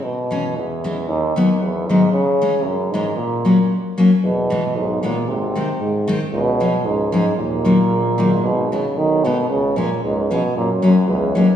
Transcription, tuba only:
X:1
M:2/4
L:1/8
Q:1/4=114
K:C#dor
V:1 name="Tuba" clef=bass
z4 | z4 | z4 | z4 |
E,,2 B,,,2 | G,,,2 G,,2 | C,,2 C,,2 | D,,2 A,,, G,,, |
G,,,2 B,,,2 | C,,2 C,,2 | F,,2 C,,2 |]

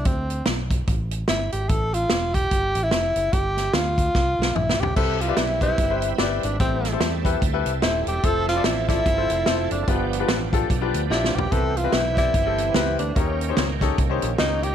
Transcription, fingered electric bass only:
X:1
M:4/4
L:1/8
Q:"Swing" 1/4=147
K:C
V:1 name="Fingered electric bass" clef=bass
D,,2 B,,,2 A,,,2 G,,, _A,,, | A,,,2 E,,,2 G,,, A,,, F,,, ^F,,, | G,,,2 D,,2 C,, B,,, _B,,, =B,,, | C,,2 B,,,2 G,,,2 G,,, _A,,, |
A,,,2 E,,2 D,, C,, _E,,, =E,,, | F,,,2 A,,,2 G,,, F,,, F,,, ^F,,, | G,,,2 A,,,2 B,,, D,, _B,,, =B,,, | C,,2 B,,,2 G,,,2 _D,, =D,, |
_E,,2 _D,,2 C,, _B,,, D,,2 |]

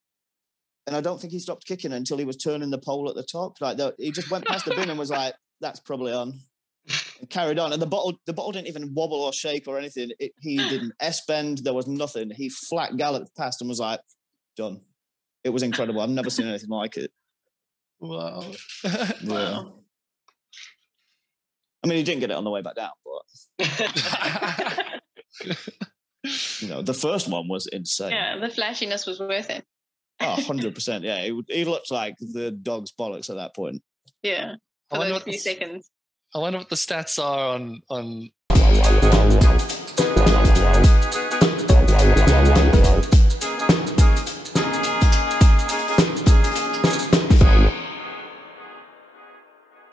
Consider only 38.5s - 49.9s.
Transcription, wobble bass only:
X:1
M:4/4
L:1/16
Q:"Swing 16ths" 1/4=105
K:G#m
V:1 name="Wobble bass" clef=bass
G,,,3 G,,,3 B,,, z4 G,,,3 F,,,2 | z6 B,,, G,,,2 G,,, C,,3 F,,,2 z | z16 | z12 z2 G,,,2 |
z16 |]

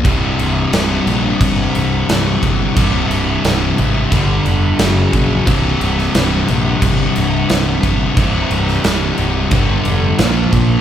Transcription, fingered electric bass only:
X:1
M:4/4
L:1/8
Q:1/4=89
K:Gphr
V:1 name="Fingered electric bass" clef=bass
C,,, C,,, C,,, B,,, G,,, C,,, C,,, G,,, | C,,, C,,, C,,, A,,, G,,, F,,, ^F,,, B,,, | C,,, C,,, C,,, B,,, G,,, C,,, C,,, G,,, | C,,, C,,, C,,, C,,, G,,, F,,, B,,, B,,, |]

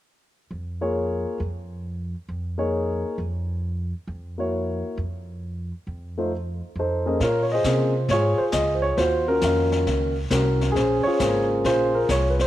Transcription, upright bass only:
X:1
M:4/4
L:1/8
Q:"Swing" 1/4=135
K:Bbm
V:1 name="Upright bass" clef=bass
z2 F,,3 z F,,2- | F,, z F,,3 z F,,2- | F,, z F,,3 z F,,2- | F,, z F,,3 z F,,2 |
B,,2 C,2 A,, z D,,2 | E,,2 F,,2 D,,2 C,,2 | B,,, z A,,,2 B,,,2 C,,2 |]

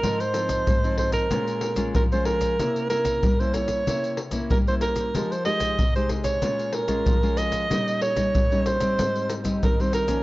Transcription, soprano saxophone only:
X:1
M:4/4
L:1/16
Q:1/4=94
K:Fm
V:1 name="Soprano saxophone"
B c4- c c B4- B B c B2- | B2 B3 c d4 z2 B c B2- | B c e3 c2 d3 B4 e2- | e2 d4 c4 z2 B c B2 |]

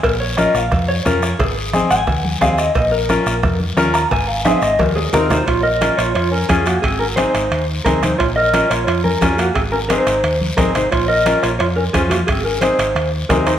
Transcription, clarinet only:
X:1
M:4/4
L:1/8
Q:1/4=176
K:Bbm
V:1 name="Clarinet"
z8 | z8 | z8 | z6 E E |
F B2 F F D D B, | C D E3 z E E | F B2 F F D D B, | C D E3 z E E |
F B2 F F D D B, | C D E3 z E E |]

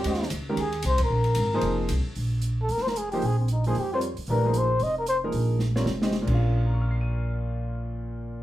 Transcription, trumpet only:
X:1
M:4/4
L:1/8
Q:"Swing" 1/4=227
K:Bbdor
V:1 name="Trumpet"
G2 z2 A2 c B- | B6 z2 | z3 =A (3B c B _A G | A C E A G c z2 |
B2 c2 e B c z | z8 | z8 | z8 |]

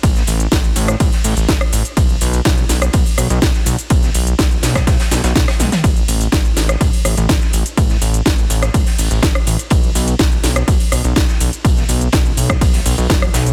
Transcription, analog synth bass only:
X:1
M:4/4
L:1/16
Q:1/4=124
K:Bphr
V:1 name="Analog synth bass" clef=bass
A,,,2 A,,,2 A,,,2 A,,,2 A,,, z A,,, A,,, A,,, z A,,, z | B,,,2 B,,,2 B,,,2 B,,,2 B,,, z B,,, B,,, B,,, z B,,, z | B,,,2 B,,,2 B,,,2 B,,,2 B,,, z B,,, B,,, B,,, z B,,, z | A,,,2 A,,,2 A,,,2 A,,,2 A,,, z A,,, A,,, A,,, z A,,, z |
A,,,2 A,,,2 A,,,2 A,,,2 A,,, z A,,, A,,, A,,, z A,,, z | B,,,2 B,,,2 B,,,2 B,,,2 B,,, z B,,, B,,, B,,, z B,,, z | B,,,2 B,,,2 B,,,2 B,,,2 B,,,2 B,,, B,,, F,,,2 B,,,2 |]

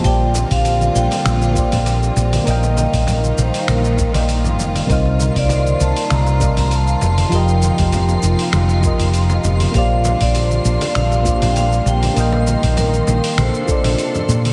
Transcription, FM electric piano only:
X:1
M:4/4
L:1/16
Q:"Swing 16ths" 1/4=99
K:Bb
V:1 name="FM electric piano"
[B,FGcd]8- [B,FGcd]2 [B,FGcd]6 | [B,Befg]8- [B,Befg]2 z [B,Bdefg]4- [B,Bdefg] | [C,G,EBcf]8- [C,G,EBcf]2 [C,G,Bdef]4 z2 | [F,FGBe]8- [F,FGBe]2 [F,FGBe]6 |
[B,FGcd]8- [B,FGcd]2 [B,FGcd]6 | [B,Befg]8 z2 [B,FAcd]6 |]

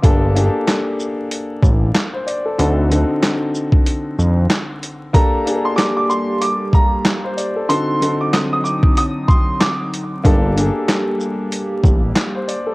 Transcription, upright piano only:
X:1
M:4/4
L:1/16
Q:"Swing 16ths" 1/4=94
K:Gm
V:1 name="Upright piano"
z16 | z16 | b3 c' d' d' c'2 d'2 b2 z4 | c'3 d' e' e' d'2 e'2 c'2 d'2 z2 |
z16 |]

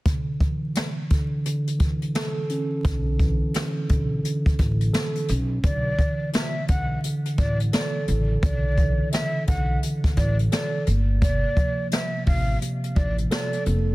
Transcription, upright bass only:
X:1
M:4/4
L:1/8
Q:"Swing 16ths" 1/4=86
K:Bm
V:1 name="Upright bass" clef=bass
z8 | B,,,2 z B,,, z A,,, z B,,, | B,,, z2 B,,, z A,,, z A,,, | B,,,2 z B,,, z A,,, z G,,,- |
G,,, z2 A,,, z A,,, z =F,,, |]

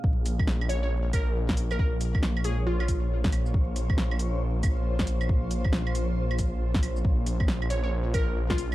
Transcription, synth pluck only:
X:1
M:4/4
L:1/16
Q:"Swing 16ths" 1/4=137
K:Db
V:1 name="Synth pluck"
z6 d d z2 B2 z3 B | B z4 z A2 F F z6 | z16 | z16 |
z6 d d z2 B2 z F2 z |]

